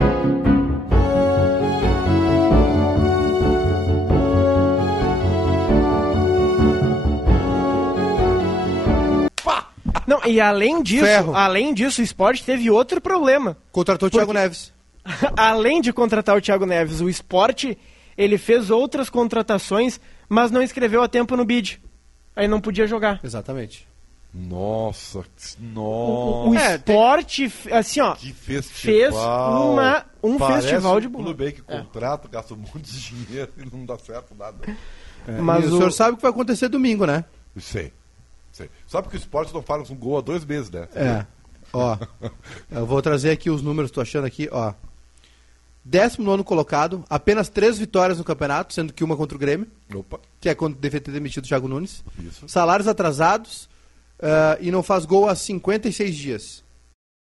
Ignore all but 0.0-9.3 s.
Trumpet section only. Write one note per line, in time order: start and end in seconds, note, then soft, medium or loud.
0.00 0.22 G#4 loud
0.91 1.55 C#4 medium
1.60 1.82 G#4 medium
1.83 2.04 F#4 medium
2.06 2.50 E4 medium
2.51 2.95 D4 medium
2.96 3.86 F#4 medium
4.10 4.73 C#4 medium
4.77 5.00 G#4 medium
5.00 5.22 F#4 medium
5.23 5.67 E4 medium
5.68 6.14 D4 medium
6.14 7.05 F#4 medium
7.28 7.91 C#4 medium
7.95 8.17 G#4 medium
8.19 8.41 F#4 medium
8.41 8.86 E4 medium
8.86 9.28 D4 medium